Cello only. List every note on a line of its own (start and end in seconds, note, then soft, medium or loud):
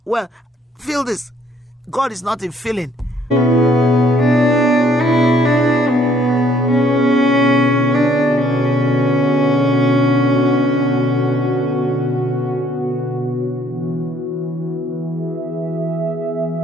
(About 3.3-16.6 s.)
3.37 4.20 B3 medium
4.19 5.03 D4 loud
5.02 5.47 E4 loud
5.45 5.90 D4 medium
5.89 6.70 B3 medium
6.71 7.96 C#4 loud
7.94 8.38 D4 medium
8.37 12.53 C#4 medium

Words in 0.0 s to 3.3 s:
well. Feel this. God is not in feeling.